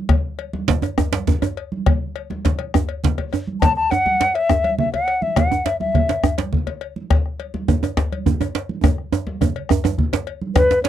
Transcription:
0.09 bombo rim, bombo low, cowbell, djembe slap, djembe tone, low conga, djembe bass
0.39 cowbell, high conga
0.53 djembe slap, djembe tone, high conga
0.68 bombo rim, bombo low, cowbell, djembe slap, high conga, low conga
0.82 cowbell, djembe tone
0.98 bombo rim, djembe slap, djembe tone, djembe bass
1.12 cowbell, djembe slap, high conga
1.27 bombo low, high conga, djembe tone, low conga
1.42 cowbell, djembe slap, djembe tone
1.57 cowbell
1.72 high conga
1.86 bombo rim, bombo low, cowbell, djembe slap, djembe tone, djembe bass, low conga
2.16 cowbell, djembe slap
2.30 djembe slap, high conga, djembe tone
2.45 bombo rim, bombo low, cowbell, djembe slap, low conga
2.59 bombo rim, cowbell, djembe slap, high conga
2.74 bombo rim, djembe slap, djembe tone, djembe bass
2.89 cowbell
3.04 bombo rim, bombo low, djembe slap, high conga, low conga
3.18 bombo rim, cowbell, djembe slap, djembe tone, high conga
3.33 bombo rim, cowbell, djembe tone
3.47 high conga
3.61 A5, bombo rim, bombo low, cowbell, djembe slap, djembe tone, low conga, djembe bass
3.76 A5, bombo rim
3.91 F#5, cowbell, high conga, djembe tone
4.06 djembe slap, djembe tone, high conga
4.21 bombo rim, cowbell, djembe slap, high conga
4.35 E5, cowbell
4.50 bombo rim, djembe slap, djembe tone, djembe bass
4.64 cowbell, high conga
4.78 E5, high conga, low conga
4.94 F#5, cowbell, djembe slap, djembe tone
5.08 cowbell
5.22 E5, high conga
5.36 F#5, bombo rim, bombo low, cowbell, djembe slap, djembe tone, low conga, djembe bass
5.51 bombo rim, djembe tone
5.65 E5, cowbell, djembe slap, high conga
5.80 E5, djembe slap, high conga, djembe tone
5.94 bombo rim, bombo low, cowbell, high conga, low conga
6.09 cowbell, djembe slap
6.23 bombo rim, djembe slap, djembe tone, djembe bass
6.38 cowbell, djembe slap, high conga
6.53 bombo low, high conga, low conga
6.67 cowbell, djembe slap, djembe tone
6.81 cowbell
6.96 high conga
7.10 bombo rim, bombo low, cowbell, djembe slap, djembe tone, djembe bass, low conga
7.26 bombo rim
7.40 cowbell, high conga
7.54 djembe slap, djembe tone, high conga
7.68 bombo rim, bombo low, cowbell, djembe tone, high conga, low conga
7.83 cowbell, djembe tone
7.97 bombo rim, djembe slap, djembe tone, djembe bass
8.12 cowbell, high conga
8.26 bombo low, djembe tone, high conga, low conga
8.41 cowbell, djembe slap, djembe tone
8.55 cowbell, djembe slap
8.69 high conga
8.84 bombo rim, bombo low, cowbell, djembe slap, djembe tone, djembe bass, low conga
8.98 bombo rim, high conga
9.12 cowbell, djembe tone, high conga
9.27 djembe slap, djembe tone, high conga
9.41 bombo rim, bombo low, cowbell, djembe tone, low conga
9.56 cowbell, djembe slap
9.69 bombo rim, djembe slap, djembe tone, djembe bass
9.84 bombo rim, cowbell, high conga, djembe tone
9.98 bombo low, high conga, low conga
10.13 cowbell, djembe slap, high conga, djembe tone
10.27 cowbell, djembe slap
10.42 high conga
10.55 B4, bombo rim, bombo low, cowbell, djembe slap, djembe tone, low conga, djembe bass
10.70 djembe slap, djembe tone
10.84 C#5, cowbell, djembe slap

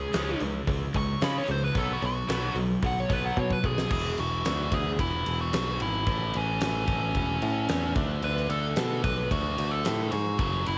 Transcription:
Already playing: C#3 G#3 G#4
0.13 C#2 C#3 G#3 C#4, snare, open hi-hat
0.40 C#2 C#3 G#3, open hi-hat
0.67 C#2 C#3 G#3, kick, open hi-hat
0.94 C#2 C#3 G#3 C#6, kick, open hi-hat
1.21 C#3 G#3 C#4 B5, snare, open hi-hat
1.38 C#5
1.48 C#2 C#3 G#3 C5, open hi-hat
1.64 B4
1.75 B1 B2 F#3 B3, kick, open hi-hat
1.79 A4
1.93 F#4
2.02 B1 B2 F#3, open hi-hat
2.06 F#4
2.28 B1 B2 F#3 B3, snare, open hi-hat
2.55 B1 B2 F#3, open hi-hat
2.82 B1 B2 F#3 F#5, kick, open hi-hat
3.00 C#5
3.09 B1 B2 F#3 B3, kick, open hi-hat
3.13 B4
3.25 F#5
3.37 B2 F#3 C#5, kick
3.50 B4, kick
3.64 B1 B2 F#3 G#4, kick
3.78 snare
3.90 E1 E2 B2 E3 G#4, kick, crash
4.18 E1 F#4, ride
4.45 D2 F#4, snare, ride
4.72 D2 G#4, kick, ride
4.99 E1 E4, kick, ride
5.26 E1, ride
5.41 F#4
5.53 B1, snare, ride
5.80 G#1 E4, ride
6.06 A1 A2 E3 A3 E4, kick, ride
6.34 A1 C#4, ride
6.61 A1 C#4, snare, ride
6.88 A1, kick, ride
7.15 E1, kick, ride
7.42 A2, ride
7.69 E2, snare, ride
7.95 D2 D3 A3 D4, kick, ride
8.22 D2 B4, ride
8.37 snare
8.49 D2 A4, ride
8.76 B2, snare, ride
9.04 B1 B4, kick, ride
9.31 D2 F#4, kick, ride
9.58 D2, ride
9.71 A4
9.85 A2, snare, ride
10.11 G#2 F#4, ride
10.39 F#1 F#2 C#3 F#3 F#4, kick, ride
10.66 F#1 E4, ride

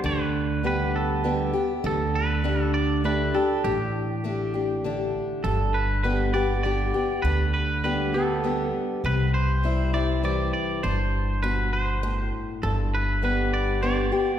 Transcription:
0.04 D2 D3 B4
0.63 D3 G3 B3 G4 B4
0.96 A4
1.24 D3 G3 B3 G4
1.53 B3 G4
1.84 D2 D3 A4
2.15 B4
2.44 D3 A3 D4 G4
2.62 A4
2.74 D5
3.04 D3 A3 D4 G4 B4
3.34 D4 G4 A4
3.64 A1 A2 G4
4.24 D3 A3 D4 G4
4.54 D4 G4
4.84 D3 A3 D4 G4
5.44 G1 G2 A4
5.74 B4
6.03 D3 G3 B3 G4 B4
6.34 B3 G4 D5
6.63 D3 G3 B3 G4 D5
6.94 B3 G4
7.22 D2 D3 B4
7.54 B4
7.84 D3 G3 B3 G4 B4
8.14 B3 G4 A4
8.44 D3 G3 B3 G4
9.04 C2 C3 B4
9.34 C5
9.63 E3 G3 C4 E4
9.93 C4 E4 D5
10.23 E3 G3 C4 E4 D5
10.53 D5
10.83 G1 G2 C5
11.43 B2 B4
11.73 C5
12.03 A2
12.63 G1 G2 A4
12.95 B4
13.22 D3 G3 B3 G4 B4
13.54 D5
13.82 D3 G3 B3 G4 D5
14.12 B3 G4

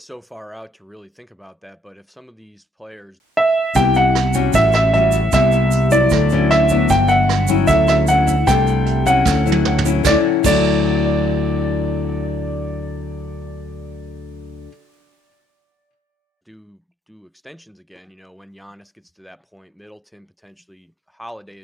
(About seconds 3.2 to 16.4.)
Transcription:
3.37 E5
3.75 C2 C3 B3 E4 G4 G5, kick, closed hi-hat, shaker
3.94 F#5, closed hi-hat, shaker
4.15 cross-stick, closed hi-hat
4.33 G3 C#4 F#4, kick, closed hi-hat, shaker
4.53 A1 A2 E5, kick, closed hi-hat, shaker
4.72 E5, cross-stick, closed hi-hat, shaker
4.94 G3 C#4 F#4 E5, closed hi-hat
5.12 kick, closed hi-hat, shaker
5.32 C2 C3 G3 B3 E4 E5, kick, cross-stick, closed hi-hat, shaker
5.52 closed hi-hat, shaker
5.71 closed hi-hat, shaker
5.91 F#3 E4 D5, kick, closed hi-hat, shaker
6.10 D2 D3, kick, cross-stick, closed hi-hat, shaker
6.30 F#3 C#4 E4, closed hi-hat, shaker
6.51 E5, cross-stick, closed hi-hat
6.69 F#3 B3 D4, kick, closed hi-hat, shaker
6.89 G1 G2 G5, kick, closed hi-hat, shaker
7.08 F#5, closed hi-hat, shaker
7.29 cross-stick, closed hi-hat
7.47 F#3 C#4 E4, kick, closed hi-hat, shaker
7.67 D2 D3 E5, kick, closed hi-hat, shaker
7.87 E5, cross-stick, closed hi-hat, shaker
8.07 F#3 C#4 E4 F#5, closed hi-hat, shaker
8.27 kick, closed hi-hat, shaker
8.47 C2 C3 G3 A3 D4 G5, kick, cross-stick, closed hi-hat, shaker
8.67 closed hi-hat, shaker
8.86 closed hi-hat
9.06 F#3 C#4 E4 F#5, kick, closed hi-hat, shaker
9.25 D2 D3, kick, snare, shaker
9.46 F#3 C#4 E4, shaker
9.52 high tom
9.65 mid tom
9.78 mid tom
9.85 F#3 C#4 E4, shaker
10.03 D2 D3 F#3 D5, kick, snare, shaker
10.07 C#4 E4
10.43 D2 D3 F#3 D5, kick, crash, shaker
10.48 E4

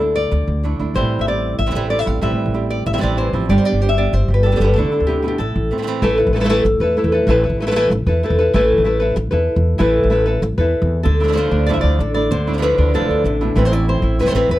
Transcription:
Already playing: D2 D3 A4
0.00 A3 D4 E4
0.16 D5
0.31 D2, muted nylon-string guitar stroke
0.48 D2
0.63 D3 A3 D4 E4
0.79 D2 A3 D4 E4
0.94 A1 A2 E3 G3 C4 E4 C5
1.02 A2
1.19 A1 E5
1.27 G3 C4 E4 D5
1.59 A1 E5, muted nylon-string guitar stroke
1.66 E3 G3 C4 E4
1.71 E3 G3 C4 E4
1.75 A1 E3 G3 C4 E4 A4
1.90 E3 G3 C4 E4 D5
1.99 E5
2.06 A1 G3 C4 E4 F5
2.21 A1 A2 E3 G3 C4 E4 E5
2.31 A2
2.46 A1
2.54 G3 C4 E4 G4
2.70 D5
2.86 A1 E5, muted nylon-string guitar stroke
2.93 E3 G3 C4 E4 E5
2.98 E3 G3 C4 E4 D5
3.02 A1 E3 G3 C4 E4
3.17 E3 G3 C4 E4 C5
3.33 A1 F3 G3 C4 E4
3.49 G1 D3 G3 B3 D4 G4 D5
3.57 G2 C5
3.65 B3 D4 G4 D5
3.73 G1
3.81 B3 D4 G4 C5
3.89 E5
3.97 B3 D4 G4 D5
4.13 G1 C5, muted nylon-string guitar stroke
4.28 G1 G4
4.34 B4
4.43 G3 B3 D4 G4 A4
4.52 G3 B3 D4 G4
4.56 G1 G3 B3 D4 G4
4.60 D3 G3 B3 D4 G4 B4
4.74 D2 D3 A3 D4 A4
4.78 D4 E4
4.84 D3
4.92 A3 D4 E4
5.00 D2
5.07 C3 A3 D4 E4 G4
5.22 B2 A3 D4 E4
5.28 G4
5.38 A1 A2 A4, muted nylon-string guitar stroke
5.56 A1
5.71 E3 A3 C4 E4
5.78 E3 A3 C4 E4
5.82 E3 A3 C4 E4
5.87 E3 A3 C4 E4
6.02 A1 E3 A3 E4 A4 B4
6.18 E4 A4 B4
6.27 A1
6.33 A3 E4 A4 B4
6.40 A3 E4 A4 B4
6.44 A3 E4 A4 B4
6.49 E3 A3 E4 A4 B4
6.65 A1, muted nylon-string guitar stroke
6.80 E2 E4 A4 B4
6.97 A3 E4 A4 B4
7.04 E2
7.12 E4 A4 B4
7.27 A1 E3 A3 E4 A4 B4
7.43 E4 A4 B4
7.50 A1
7.60 A3 E4 A4 B4
7.67 A3 E4 A4 B4
7.71 A3 E4 A4 B4
7.76 E3 A3 E4 A4 B4
7.90 A1, muted nylon-string guitar stroke
8.06 E2 E4 A4 B4
8.23 A3 E4 A4 B4
8.30 E2
8.39 E4 A4 B4
8.54 A1 E3 A3 E4 A4 B4
8.78 A1
8.84 A3 E4 A4 B4
9.00 E4 A4 B4
9.16 A1, muted nylon-string guitar stroke
9.31 E2 E4 A4 B4
9.56 E2
9.78 A1 E3 A3 E4 A4 B4
10.03 A1
10.10 A3 E4 A4 B4
10.26 E4 A4 B4
10.42 A1, muted nylon-string guitar stroke
10.58 E2 E4 A4 B4
10.82 E2
11.03 D2 D3 A4, muted nylon-string guitar stroke
11.20 F3 A3 D4 E4
11.24 F3 D4 E4
11.29 F3 A3 D4 E4
11.33 D3 A3 D4 E4 C5
11.37 F3 A3 D4 E4
11.51 D2 D4
11.67 D3 F3 A3 D4 D5
11.71 E4 E5
11.76 D2
11.81 D2 D5
11.99 A1 A4, muted nylon-string guitar stroke
12.14 A3 D4 E4 D5
12.31 D2 D3 C5, muted nylon-string guitar stroke
12.47 A3 D4 E4
12.53 F3 A3 D4 E4
12.58 F3 A3 D4 E4
12.62 D3 F3 A3 D4 E4 B4
12.78 D2 D4
12.94 D3 F3 A3 D4 E4 A4
13.01 D2
13.09 D2 D4
13.24 A1 C3, muted nylon-string guitar stroke
13.41 B2 A3 D4 E4
13.55 A1 A2 E3 A3 C4 E4 B4
13.65 C5
13.71 A3 C4 E4 D5
13.88 A3 C4 E4 C5
14.02 A1 E4
14.19 E3 C4 E4 B4, muted nylon-string guitar stroke
14.25 A1 E3 A3 C4 E4 C5
14.30 A1 E3 A3 C4 E4
14.35 E3 A3 C4 E4 B4
14.49 E2 E3 A3 C4 E4 B4

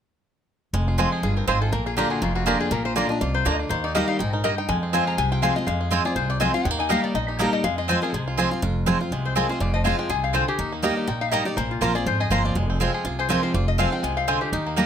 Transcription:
0.73 F1 F2 G#3
0.88 F4
0.98 F3 G#3 C4 F4 C5 G#5
1.12 G#4
1.23 G1 G2 F4 G#4
1.37 C4 A#4
1.47 G#1 G#2 C4 F4 G#4 C5 G#5
1.61 F4 A4
1.72 A#1 A#2 A#3 A#4
1.86 F4 G#4
1.97 D3 A#3 D4 F4 G4 D5 A#5
2.10 F#4 G#4
2.22 F1 F2 A#3 F4
2.35 F4 F#4
2.46 D3 A#3 D4 F4 G4 G#4 D5 A#5
2.60 F4 G#4
2.71 A#1 A#2 A#3 A#4
2.85 F4 C5
2.96 D3 A#3 D4 F4 D5 A#5
3.09 D4 F4 D#5
3.21 C2 C3 F4 D5
3.34 A#3 C5
3.45 D2 D3 A#3 D4 F4 D5 A#5
3.53 D#5
3.59 F4 D5
3.69 D#2 D#3 A#3 C5
3.84 D#4 D5
3.95 G3 A#3 D#4 G4 D#5 A#5
4.08 D#4 F5
4.19 A#1 G#2 D#4 G5
4.33 D#4 A#4
4.44 G2 A#3 D#4 G4 D#5 A#5
4.58 D#4 G5
4.69 F2 G#3 G#5
4.83 C4
4.93 F3 G#3 C4 F4 C5 G#5
5.07 G#4 A#5
5.18 C2 C3 C4 G#5
5.32 F4 G5
5.42 F3 G#3 C4 F4 G#4 C5 F5 G#5
5.56 G#3 C4 F4 D#5
5.66 F2 G#3 F5
5.81 F4
5.91 F3 G#3 C4 F4 C5 G#5
6.05 C4 F4 G#4 D5
6.16 C2 C3 F4 C5
6.30 C4 D5
6.40 F3 G#3 C4 F4 G#4 C5 D#5 G#5
6.54 C4 F4 F5
6.65 D#2 D#3 G#3 G5
6.71 A#3
6.79 D#4 G#5
6.89 G3 A#3 D#4 G4 D#5 F5 A#5
7.04 D#4 D5
7.15 A#1 A#2 D#4 D#5
7.28 D#4 G4
7.39 G3 A#3 D#4 G4 A#4 D#5 A#5
7.53 A#3 D#5
7.64 F2 G#3 F5
7.78 F4 D#5
7.88 F3 G#3 C4 F4 C5 G#5
8.02 C4 F4 G#4 A#4
8.13 C2 C3 G#3 G#4
8.28 F4
8.37 F3 G#3 C4 F4 G#4 C5 G#5
8.51 C4 F4
8.62 F1 F2 F4
8.86 F3 G#3 C4 F4 C5 G#5
9.01 C4 F4
9.11 C2 C3 G#3
9.25 C4 C5
9.36 F3 G#3 C4 F4 A#4 C5 G#5
9.49 C4 F4 C5
9.60 F1 F2 F4 D5
9.74 F3 D#5
9.84 F3 G#3 C4 F4 C5 F5 G#5
9.99 G#3 G5
10.09 C2 C3 G#4 G#5
10.24 C4 F5
10.33 D3 C4 F4 C5 G#5
10.48 G4 G#4
10.59 D#2 D#3 D#4
10.72 A#3
10.83 G3 A#3 D#4 G4 D#5 A#5
10.97 D#4
11.07 A#1 A#2 A#3 G5
11.21 D#4 F5
11.32 G3 A#3 D#4 G4 D#5 A#5
11.45 D#4 G4 D5
11.57 A#1 A#2 A#3 C5
11.71 F4
11.81 A#1 F3 A#3 C4 F4 A#4 C5 A#5
11.95 C4 F4 G#4 D5
12.06 G#1 F2 F4 C5
12.20 G#4 D#5
12.30 G1 F3 A#3 C4 F4 C5 F5 A#5
12.45 F4 D5
12.55 F1 F2 G#3
12.70 C4
12.80 F3 G#3 C4 F4 C5 G#5
12.94 G#4
13.04 C2 C3 F4
13.19 G#4 C5
13.29 F3 G#3 C4 F4 A#4 C5 G#5
13.43 F4 C5
13.54 F1 F2 F4 D5
13.68 D#5
13.78 F3 G#3 C4 F4 C5 F5 G#5
13.92 F4 G5
14.03 C2 C3 G#3 G#5
14.17 C4 F5
14.28 D3 G#3 C4 F4 C5 G#5
14.41 F4 G4
14.52 D#2 D#3 D#4
14.67 A#3
14.76 G3 A#3 D#4 G4 D#5 A#5

